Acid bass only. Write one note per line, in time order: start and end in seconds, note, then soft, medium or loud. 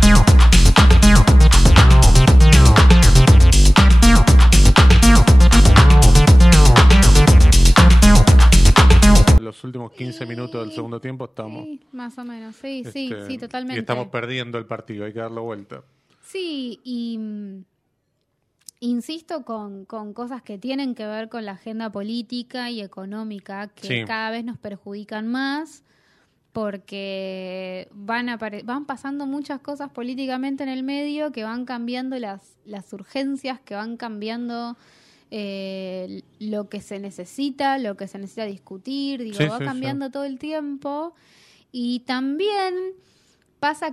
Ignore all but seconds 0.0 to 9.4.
0.03 0.17 G#3 loud
0.15 0.22 F2 loud
0.27 0.32 F2 loud
0.65 0.69 F2 medium
0.78 0.85 G#3 medium
0.90 0.97 F2 medium
1.03 1.17 G#3 loud
1.15 1.22 F2 loud
1.28 1.32 F2 medium
1.40 1.47 D#3 medium
1.65 1.79 F2 medium
1.78 2.04 C3 loud
2.02 2.10 F2 medium
2.15 2.25 C3 medium
2.27 2.32 F2 medium
2.40 2.54 D#3 medium
2.53 2.67 C3 medium
2.65 2.79 G#2 medium
2.78 2.82 C3 loud
2.90 3.04 F3 medium
3.02 3.10 F2 medium
3.15 3.25 C3 medium
3.27 3.38 G2 medium
3.40 3.50 F2 medium
3.78 3.88 G3 loud
4.02 4.17 A#3 loud
4.15 4.22 G2 loud
4.27 4.32 G2 loud
4.65 4.69 G2 medium
4.90 4.97 G2 medium
5.02 5.17 A#3 loud
5.15 5.22 G2 loud
5.27 5.32 G2 medium
5.40 5.47 F3 medium
5.52 5.60 A#3 medium
5.65 5.79 G2 medium
5.77 6.04 D3 loud
6.02 6.10 G2 medium
6.15 6.25 D3 medium
6.27 6.32 G2 medium
6.40 6.54 F3 medium
6.52 6.67 D3 medium
6.65 6.79 A#2 medium
6.77 6.82 D3 loud
6.90 7.04 G3 medium
7.02 7.10 G2 medium
7.15 7.25 D3 medium
7.27 7.38 F2 medium
7.40 7.50 D#2 medium
7.77 7.88 F3 loud
8.02 8.17 G#3 loud
8.15 8.22 F2 loud
8.28 8.32 F2 loud
8.65 8.69 F2 medium
8.90 8.97 F2 medium
9.03 9.17 G#3 loud
9.15 9.22 F2 loud
9.28 9.32 F2 medium